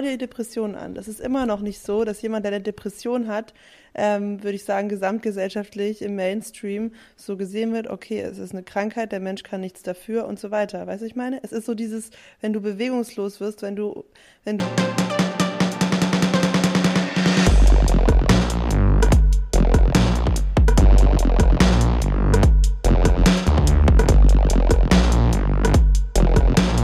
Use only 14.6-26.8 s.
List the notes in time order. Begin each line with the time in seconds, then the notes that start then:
Already playing: A#2 G3 D4 G4 C5, riser
14.78 C5, snare, closed hi-hat
14.98 snare, closed hi-hat
15.10 D5
15.19 snare, closed hi-hat
15.40 D5, snare, closed hi-hat
15.60 snare
15.72 closed hi-hat
15.81 snare, closed hi-hat
15.92 snare
16.02 snare, closed hi-hat
16.13 snare
16.22 snare, closed hi-hat
16.34 C5, snare
16.43 snare, closed hi-hat
16.54 snare
16.64 snare, closed hi-hat, reverse cymbal
16.75 snare
16.84 snare, closed hi-hat
16.96 snare
17.16 snare
17.26 snare
17.37 snare
17.46 G1, kick, closed hi-hat, crash
17.67 closed hi-hat
17.88 F1, closed hi-hat
18.09 kick, cross-stick, closed hi-hat
18.29 A#1, cross-stick, snare, closed hi-hat
18.50 closed hi-hat
18.71 G1, closed hi-hat
19.03 cross-stick, closed hi-hat
19.12 kick, closed hi-hat
19.33 closed hi-hat
19.53 F1, closed hi-hat
19.74 kick, cross-stick, closed hi-hat
19.95 A#1, cross-stick, snare, closed hi-hat
20.15 closed hi-hat
20.27 kick
20.36 closed hi-hat
20.57 kick
20.68 cross-stick, closed hi-hat
20.78 G1, kick, closed hi-hat
20.98 closed hi-hat
21.19 F1, closed hi-hat
21.40 kick, cross-stick, closed hi-hat
21.60 A#1, cross-stick, snare, closed hi-hat
21.81 closed hi-hat
22.02 G1, closed hi-hat
22.34 cross-stick, closed hi-hat
22.43 kick, closed hi-hat
22.64 closed hi-hat
22.84 F1, closed hi-hat
23.05 kick, cross-stick, closed hi-hat
23.26 cross-stick, snare, closed hi-hat
23.37 closed hi-hat
23.47 D2, closed hi-hat
23.58 kick
23.67 closed hi-hat
23.88 F1, kick
23.99 cross-stick, closed hi-hat
24.09 G1, kick, closed hi-hat
24.29 closed hi-hat
24.50 F1, closed hi-hat
24.71 kick, cross-stick, closed hi-hat
24.91 A#1, cross-stick, snare, closed hi-hat
25.12 closed hi-hat
25.33 G1, closed hi-hat
25.65 cross-stick, closed hi-hat
25.74 kick, closed hi-hat
25.95 closed hi-hat
26.16 F1, closed hi-hat
26.36 kick, cross-stick, closed hi-hat
26.57 A#1, cross-stick, snare, closed hi-hat
26.78 closed hi-hat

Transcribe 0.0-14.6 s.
dir die Depressionen an. Das ist immer noch nicht so, dass jemand, der eine Depression hat, ähm, würde ich sagen, gesamtgesellschaftlich im Mainstream so gesehen wird, okay, es ist eine Krankheit, der Mensch kann nichts dafür und so weiter. Weißt du, ich meine? Es ist so dieses, wenn du bewegungslos wirst, wenn du, wenn